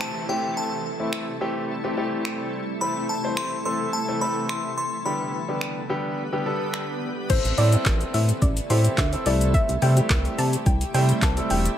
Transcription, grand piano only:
0.00 0.27 E3 medium
0.00 0.27 A3 medium
0.00 0.27 C4 medium
0.00 0.27 G4 medium
0.29 0.85 E3 medium
0.29 0.85 A3 medium
0.29 0.85 C4 medium
0.29 0.85 G4 medium
1.00 1.30 E3 medium
1.00 1.30 A3 medium
1.00 1.30 C4 medium
1.00 1.31 E4 medium
1.41 1.72 E3 medium
1.41 1.72 A3 medium
1.41 1.72 C4 medium
1.41 1.72 G4 medium
1.84 1.93 E3 medium
1.84 1.94 A3 medium
1.84 1.94 C4 medium
1.84 1.94 G4 medium
1.97 2.59 E3 medium
1.97 2.59 A3 medium
1.97 2.59 C4 medium
1.97 2.59 G4 medium
2.81 3.12 E3 medium
2.81 3.12 A3 medium
2.81 3.12 C4 medium
2.81 3.12 A4 medium
3.24 3.55 E3 medium
3.24 3.55 A3 medium
3.24 3.55 C4 medium
3.24 3.55 C5 medium
3.65 3.96 E3 medium
3.65 3.96 A3 medium
3.65 3.96 C4 medium
3.65 3.96 A4 medium
4.08 4.18 E3 medium
4.08 4.18 A3 medium
4.08 4.18 C4 medium
4.08 4.18 A4 medium
4.21 4.83 E3 medium
4.21 4.83 A3 medium
4.21 4.83 C4 medium
4.21 4.84 A4 medium
5.05 5.36 D3 medium
5.05 5.36 G3 medium
5.05 5.37 B3 medium
5.05 5.37 G4 medium
5.48 5.79 D3 medium
5.48 5.79 G3 medium
5.48 5.79 B3 medium
5.48 5.79 G4 medium
5.89 6.20 D3 medium
5.89 6.21 G3 medium
5.89 6.21 B3 medium
5.89 6.21 G4 medium
6.32 6.42 D3 medium
6.32 6.42 G3 medium
6.32 6.42 B3 medium
6.32 6.42 G4 medium
6.46 7.08 D3 medium
6.46 7.08 G3 medium
6.46 7.08 B3 medium
6.46 7.08 A4 loud
7.30 7.51 C4 medium
7.30 7.51 E4 medium
7.30 7.51 A4 medium
7.58 7.69 C4 medium
7.58 7.69 E4 medium
7.58 7.69 A4 medium
7.73 8.44 C4 medium
7.73 8.44 E4 medium
7.73 8.44 A4 medium
8.70 9.01 C4 medium
8.70 9.01 E4 medium
8.70 9.01 G4 medium
9.13 9.25 C4 medium
9.13 9.25 E4 medium
9.13 9.25 A4 medium
9.26 9.71 G3 medium
9.26 9.72 A3 medium
9.26 9.72 C4 medium
9.26 9.72 E4 medium
9.26 9.72 A4 medium
9.82 9.93 G3 medium
9.82 9.93 A3 medium
9.82 9.93 C4 medium
9.82 9.93 E4 medium
9.82 9.93 A4 medium
9.97 10.68 G3 medium
9.97 10.68 A3 medium
9.97 10.68 C4 medium
9.97 10.68 E4 medium
9.97 10.68 G4 medium
10.94 11.25 G3 medium
10.94 11.25 A3 medium
10.94 11.25 C4 medium
10.94 11.25 E4 medium
10.94 11.25 C5 medium
11.37 11.68 G3 medium
11.37 11.68 A3 medium
11.37 11.68 C4 medium
11.37 11.68 E4 medium
11.37 11.68 A4 medium

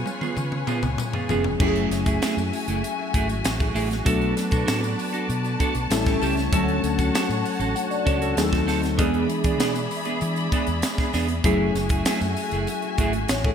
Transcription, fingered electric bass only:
0.37 0.63 C#3 loud
0.83 0.96 C#2 loud
1.29 1.55 F1 medium
1.60 1.86 F#1 loud
1.91 2.16 F#1 loud
2.37 2.50 F#2 medium
2.68 2.81 F#1 medium
3.14 3.40 G#1 medium
3.44 3.70 A1 medium
3.75 4.01 A1 loud
4.06 4.32 B1 loud
4.52 4.65 B2 medium
4.68 4.94 A2 medium
5.29 5.55 B2 loud
5.75 5.88 B1 medium
5.90 6.16 A1 medium
6.22 6.47 C#2 medium
6.52 6.78 D2 loud
6.83 7.09 D2 loud
7.29 7.42 A2 medium
7.59 7.72 A1 medium
8.07 8.32 C#2 medium
8.37 8.68 D#2 loud
8.68 8.99 D2 medium
8.99 9.24 E2 loud
9.44 9.60 E3 medium
9.60 9.86 B2 medium
10.22 10.47 E3 loud
10.68 10.80 E2 medium
11.14 11.39 E2 medium
11.44 11.70 F#1 loud
11.75 12.01 F#1 loud
12.21 12.34 F#2 medium
12.52 12.65 F#1 medium
12.98 13.24 G#1 loud
13.29 13.55 A1 medium

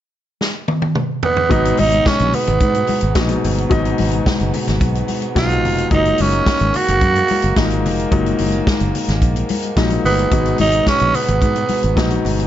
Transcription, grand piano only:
1.49 2.19 B2 medium
1.49 2.19 F#3 medium
1.49 2.19 G#3 medium
1.49 2.19 D#4 loud
3.16 3.50 B2 medium
3.16 3.50 F#3 medium
3.16 3.50 G#3 medium
3.16 3.50 D#4 medium
3.70 4.39 B2 medium
3.70 4.39 F#3 medium
3.70 4.39 G#3 medium
3.70 4.40 D#4 loud
5.35 5.70 B2 medium
5.35 5.70 F#3 medium
5.35 5.70 G#3 soft
5.35 5.71 D#4 medium
5.90 6.59 A#2 medium
5.90 6.59 F#3 medium
5.90 6.60 G#3 medium
5.90 6.60 D#4 medium
7.56 7.91 A#2 medium
7.56 7.91 F#3 medium
7.56 7.91 G#3 medium
7.56 7.91 D#4 medium
8.11 8.80 A#2 medium
8.11 8.80 F#3 medium
8.11 8.80 G#3 medium
8.11 8.80 D#4 medium
9.76 10.11 A#2 medium
9.76 10.11 F#3 medium
9.76 10.11 G#3 medium
9.76 10.11 D#4 medium
10.31 11.00 B2 medium
10.31 11.00 F#3 medium
10.31 11.01 G#3 medium
10.31 11.01 D#4 medium
11.96 12.31 B2 medium
11.96 12.31 F#3 medium
11.96 12.32 G#3 medium
11.96 12.32 D#4 medium

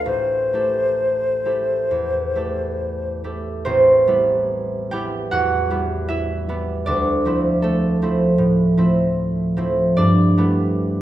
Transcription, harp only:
0.00 0.10 D2 soft
0.00 0.52 A3 soft
0.00 0.10 F4 soft
0.00 0.53 A4 soft
0.00 0.11 B4 soft
0.00 0.11 D5 soft
0.06 3.65 A1 soft
0.53 1.44 A3 soft
0.53 1.44 E4 soft
0.53 1.45 G4 soft
0.53 1.45 A4 soft
1.45 2.34 A3 soft
1.45 2.35 E4 soft
1.45 2.36 G4 soft
1.45 2.36 A4 soft
1.91 3.71 E2 soft
2.35 3.23 A3 soft
2.35 3.23 E4 soft
2.35 3.23 G4 soft
2.35 3.24 A4 soft
3.24 7.14 A3 soft
3.24 4.07 E4 soft
3.24 4.91 G4 soft
3.24 7.15 A4 soft
3.65 6.90 A1 medium
3.65 7.25 C4 medium
3.65 7.55 C5 medium
4.07 4.91 G3 soft
4.07 4.92 B3 soft
4.07 4.92 E4 soft
4.91 5.69 G3 soft
4.91 5.70 B3 soft
4.91 5.70 E4 soft
4.91 6.91 G4 medium
4.91 6.90 G5 medium
5.31 6.91 E2 soft
5.31 6.91 F#4 medium
5.31 6.65 F#5 medium
5.70 6.47 G3 soft
5.70 6.48 B3 soft
5.70 6.08 E4 soft
6.08 6.48 E4 medium
6.08 9.98 E5 medium
6.49 6.90 G3 soft
6.49 6.91 B3 soft
6.49 7.26 E4 soft
6.86 10.01 D2 medium
6.86 9.97 D4 medium
6.86 9.95 D5 medium
7.25 8.01 F3 soft
7.25 7.62 A3 soft
7.25 8.02 C4 soft
7.25 8.02 E4 soft
7.62 8.01 A3 soft
7.62 11.01 A4 medium
8.02 8.76 F3 soft
8.02 8.77 A3 soft
8.02 8.77 C4 soft
8.02 8.77 E4 soft
8.38 10.00 A2 soft
8.77 9.56 F3 soft
8.77 9.56 A3 soft
8.77 9.57 C4 soft
8.77 9.57 E4 soft
9.57 10.01 F3 soft
9.57 10.37 A3 soft
9.57 10.02 C4 soft
9.57 10.37 E4 soft
9.97 11.01 G2 soft
9.97 11.01 D4 medium
9.97 11.01 D5 medium
10.37 11.01 G3 soft
10.37 11.01 A3 soft
10.37 11.01 B3 soft
10.37 11.01 E4 soft

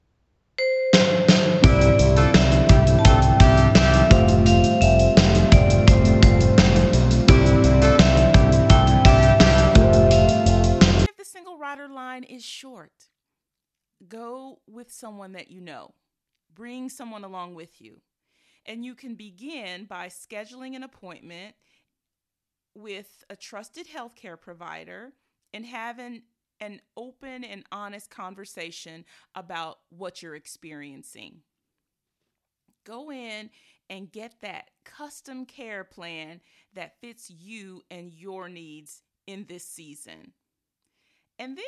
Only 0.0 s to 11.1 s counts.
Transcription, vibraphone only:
0.58 1.67 C5 medium
1.64 2.36 D5 medium
2.35 3.00 E5 medium
2.99 3.05 A5 medium
3.05 3.41 G5 loud
3.40 3.56 E5 medium
3.75 4.12 E5 medium
4.11 4.27 F5 medium
4.46 4.82 F5 loud
4.81 5.54 E5 medium
5.52 5.88 D5 medium
5.87 6.21 C5 medium
6.23 6.89 C5 medium
7.29 7.95 D5 medium
7.99 8.72 E5 medium
8.70 9.06 G5 loud
9.06 9.75 E5 loud
9.77 10.12 E5 medium
10.12 10.78 F5 medium

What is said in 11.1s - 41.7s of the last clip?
if the single rider line is short, go with someone that you know. Bring someone along with you. And you can begin by scheduling an appointment with a trusted healthcare provider and having an open and honest conversation about what you're experiencing. Go in and get that custom care plan that fits you and your needs in this season. And